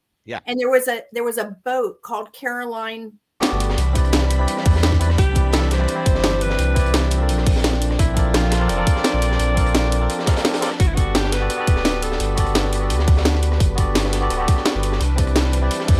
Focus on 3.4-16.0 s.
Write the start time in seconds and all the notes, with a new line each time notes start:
Already playing: A3 B3 D4 F#4 G4 A4 D5
3.42 snare, closed hi-hat
3.52 G1
3.60 closed hi-hat
3.70 snare
3.78 C2 E3 G3 D4 B5, closed hi-hat
3.93 C4 E4 G4 B4, kick, closed hi-hat
3.98 D5
4.05 cross-stick, closed hi-hat
4.13 snare, closed hi-hat
4.22 snare
4.30 closed hi-hat
4.38 C4 E4 G4 B4 D5
4.48 closed hi-hat
4.57 cross-stick, snare
4.64 E2 C4 E4 G4 B4 D5, kick, closed hi-hat, open hi-hat
4.75 snare
4.83 snare, closed hi-hat
4.92 kick, snare
4.99 C4 E4 G4 B4 D5, closed hi-hat
5.10 cross-stick, snare
5.18 C2 G4, kick, closed hi-hat
5.33 C4 E4 G4 B4, kick, closed hi-hat
5.38 D5
5.53 A4, snare, closed hi-hat
5.62 snare
5.71 C5, snare, closed hi-hat
5.79 C4 E4 G4 B4 D5
5.88 cross-stick, closed hi-hat
5.95 C4 E4 G4
6.00 D5
6.06 G1, kick, closed hi-hat
6.15 snare
6.24 snare, closed hi-hat
6.41 B4, closed hi-hat
6.50 snare
6.59 C2, closed hi-hat
6.74 C4 E4 G4 B4, kick, closed hi-hat
6.79 D5
6.85 cross-stick, closed hi-hat
6.94 snare, closed hi-hat
7.03 snare
7.11 closed hi-hat
7.18 C4 F4 A4 A#4
7.23 D5
7.29 A#1 F3 C4, closed hi-hat
7.38 cross-stick, snare
7.47 kick, closed hi-hat, open hi-hat
7.56 snare
7.64 snare, closed hi-hat
7.73 snare
7.82 closed hi-hat
7.91 cross-stick, snare
7.99 A#1 E4, kick, closed hi-hat
8.14 C4 F4 A4 A#4, kick, closed hi-hat
8.19 D5
8.34 F4, snare, closed hi-hat
8.44 snare
8.52 snare, closed hi-hat
8.60 C4 F4 A4 A#4 D5
8.69 F1 D5, cross-stick, closed hi-hat
8.76 C4 F4 A4 A#4
8.81 D5
8.87 kick, closed hi-hat
8.96 snare
9.04 snare, closed hi-hat
9.14 A#1
9.22 closed hi-hat
9.32 snare
9.39 A#1, closed hi-hat
9.54 C4 F4 A4 A#4, kick, closed hi-hat
9.59 D5
9.66 cross-stick, closed hi-hat
9.74 snare, closed hi-hat
9.84 snare
9.92 closed hi-hat
10.00 C4 F4 A4 A#4 D5
10.10 closed hi-hat
10.19 cross-stick, snare
10.26 C4 F4 A4 A#4 D5, kick, snare, closed hi-hat
10.37 snare, closed hi-hat
10.45 snare, closed hi-hat
10.54 cross-stick, snare, closed hi-hat
10.61 C4 F4 A4 A#4 D5, snare, closed hi-hat
10.71 cross-stick, snare
10.80 G1 F#4 B4, kick, closed hi-hat
10.87 E4
10.94 B3 F#4 G4, kick, closed hi-hat
10.98 A4 D5, closed hi-hat
11.15 G4, snare, closed hi-hat
11.24 snare
11.32 B4, snare, closed hi-hat
11.40 B3 F#4 G4 A4 D5
11.50 cross-stick, closed hi-hat
11.56 B3 F#4 G4 A4
11.61 D5
11.67 D1, kick, closed hi-hat
11.76 snare
11.85 snare, closed hi-hat
12.02 A4, closed hi-hat
12.12 snare
12.20 G1, closed hi-hat
12.35 B3 F#4 G4 A4, kick, closed hi-hat
12.40 D5
12.46 cross-stick, closed hi-hat
12.55 snare, closed hi-hat
12.64 snare
12.73 closed hi-hat
12.79 B3 F#4 G4 A4
12.84 D5
12.90 D2, closed hi-hat
12.99 cross-stick, snare
13.07 kick, closed hi-hat, open hi-hat
13.17 snare
13.25 snare, closed hi-hat
13.34 snare
13.42 closed hi-hat
13.52 cross-stick, snare
13.60 G1, kick, closed hi-hat
13.75 B3 F#4 G4 A4, kick, closed hi-hat
13.80 D5
13.95 snare, closed hi-hat
14.05 snare
14.13 snare, closed hi-hat
14.21 B3 F#4 G4 A4 D5
14.30 D1, cross-stick, closed hi-hat
14.37 B3 F#4 G4 A4
14.42 D5
14.48 kick, closed hi-hat
14.57 snare
14.65 snare, closed hi-hat
14.75 G1
14.83 closed hi-hat
14.92 snare
15.01 C2 E3 G3 D4, closed hi-hat
15.16 C4 E4 G4 B4, kick, closed hi-hat
15.21 D5
15.27 cross-stick, closed hi-hat
15.36 snare, closed hi-hat
15.44 snare
15.53 closed hi-hat
15.61 C4 E4 G4 B4 D5
15.71 closed hi-hat
15.80 cross-stick, snare
15.87 E2 C4 E4 G4 B4 D5, kick, closed hi-hat, open hi-hat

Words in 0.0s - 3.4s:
Yeah. And there was a there was a boat called Caroline